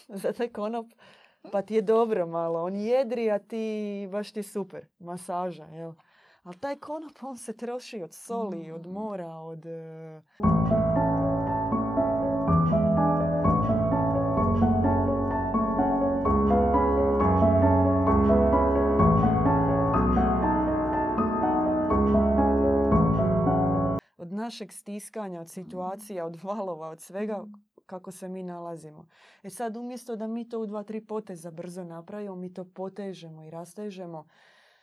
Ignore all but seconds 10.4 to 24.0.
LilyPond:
<<
  \new Staff \with { instrumentName = "Grand piano" } { \time 2/4 \key a \major \tempo 4 = 62 cis'''16 e''16 a''16 cis''16 a''16 cis'''16 e''16 cis''16 | d'''16 e''16 gis''16 d''16 cis'''16 e''16 a''16 cis''16 | cis'''16 fis''16 a''16 cis''16 a''16 cis'''16 fis''16 cis''16 | cis'''16 eis''16 b''16 cis''16 cis'''16 e''16 a''16 cis''16 |
\key fis \dorian cis'''16 e''16 b''16 cis''16 cis'''16 fis''16 a''16 cis''16 | dis'''16 fis''16 a''16 dis''16 a''16 dis'''16 fis''16 dis''16 | cis'''16 e''16 gis''16 cis''16 cis'''16 e''16 fis''16 cis''16 | }
  \new Staff \with { instrumentName = "Grand piano" } { \time 2/4 \key a \major a,,16 a16 cis'8 r16 a16 cis'8 | e,16 gis16 d'8 a,,16 a16 cis'8 | fis,,16 a16 cis'8 r16 a16 cis'8 | cis,16 b16 cis'8 fis,16 a16 cis'8 |
\key fis \dorian cis,16 b16 cis'8 a,,16 a16 cis'8 | b,,16 a16 dis'8 r16 a16 dis'8 | cis,16 gis16 cis'8 a,,16 fis16 cis'8 | }
>>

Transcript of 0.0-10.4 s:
za taj konop, pa ti je dobro malo. On jedri, a ti baš ti super. Masaža, jel? Ali taj konop, on se troši od soli, od mm. mora, od, e,